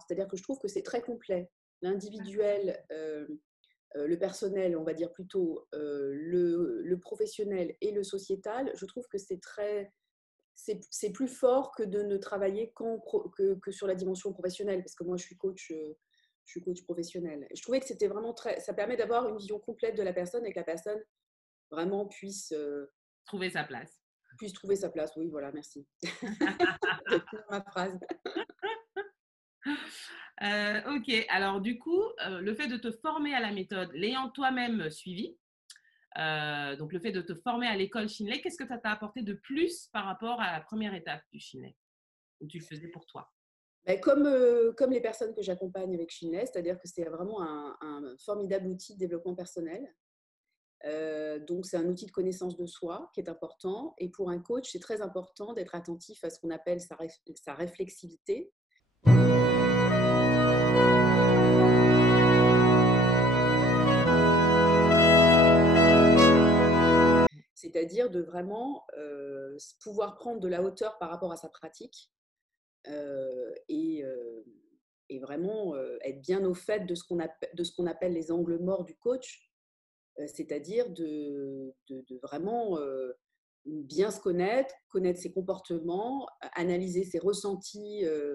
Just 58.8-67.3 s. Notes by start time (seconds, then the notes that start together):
59.06 B1 B2 D#3 F#3 B3 D#4 B4
59.88 D#5
60.74 B4
61.15 B4
61.37 F#4
61.57 F#4
63.23 B4
63.63 D#5
63.85 C#5
64.04 E2 B2 E3 G#3 B3 E4 B4
64.90 E5
65.75 E5
66.16 C#5
66.36 B4
66.58 B4